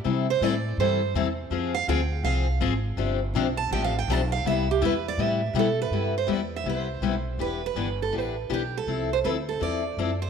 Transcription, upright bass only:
X:1
M:4/4
L:1/8
Q:"Swing" 1/4=163
K:C
V:1 name="Upright bass" clef=bass
C,2 A,,2 G,,2 E,,2 | F,,2 D,,2 C,,2 _A,,,2 | G,,,2 B,,,2 A,,,2 B,,,2 | C,,2 E,,2 A,,2 B,,2 |
G,,2 E,,2 C,,2 B,,,2 | E,,,2 G,,,2 A,,,2 B,,,2 | C,,2 D,,2 E,,2 ^F,,2 |]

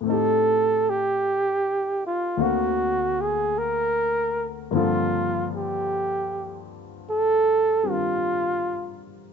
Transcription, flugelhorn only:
X:1
M:4/4
L:1/16
Q:"Swing" 1/4=52
K:Gdor
V:1 name="Flugelhorn"
A2 G4 F2 ^F2 _A2 ^A3 z | F2 G4 z2 A2 F4 z2 |]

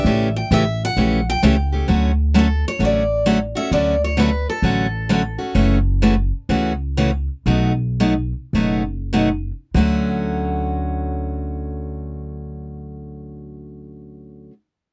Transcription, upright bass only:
X:1
M:4/4
L:1/8
Q:"Swing" 1/4=127
K:D
V:1 name="Upright bass" clef=bass
A,,,2 A,,,2 _B,,,2 C,,2 | D,,4 A,,,4 | D,,4 A,,,4 | F,,,4 C,,4 |
B,,,4 F,,,4 | D,,8- | D,,8 |]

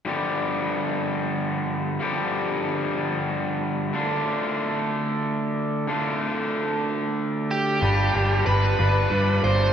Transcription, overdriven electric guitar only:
X:1
M:6/8
L:1/8
Q:3/8=62
K:Gmix
V:1 name="Overdriven electric guitar"
[G,,D,F,G,B,G]6 | [G,,D,F,G,B,G]6 | [D,A,DF]6 | [D,A,DF]6 |
[G,DFB] [G,DFB] [G,DFB] [G,DFB] [G,DFB] [G,DFB] |]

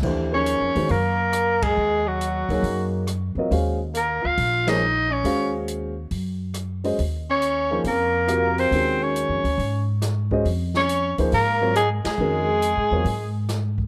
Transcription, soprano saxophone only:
X:1
M:4/4
L:1/8
Q:"Swing" 1/4=138
K:Ebdor
V:1 name="Soprano saxophone"
z d3 B3 A- | A G4 z3 | z2 B f2 e2 d- | d z6 z |
z d3 B3 c- | c d4 z3 | z d2 z B2 A A- | A6 z2 |]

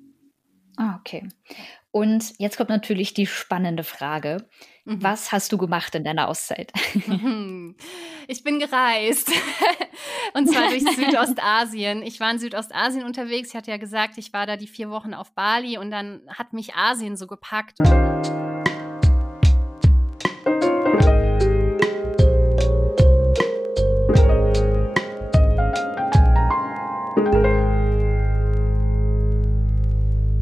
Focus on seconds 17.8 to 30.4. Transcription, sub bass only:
X:1
M:4/4
L:1/16
Q:"Swing 16ths" 1/4=76
K:Ab
V:1 name="Sub bass" clef=bass
z16 | A,,,4 z B,,, B,,,4 C,,2 z2 G,,,2 | A,,,4 z A,,, A,,,2 z2 B,,,2 z4 | A,,,16 |]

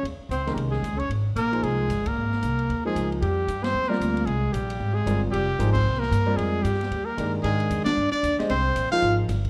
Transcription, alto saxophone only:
X:1
M:4/4
L:1/8
Q:"Swing" 1/4=227
K:Ebmix
V:1 name="Alto saxophone"
z2 C2 B, A,2 D | z2 B,2 A,3 B,- | B,4- B, A,2 z | [K:Fdor] G,3 C2 B,3 |
A,2 G,3 A,2 z | G,3 C2 B,3 | A,2 G,3 B,2 z | A,3 D2 D2 z |
C3 F2 z3 |]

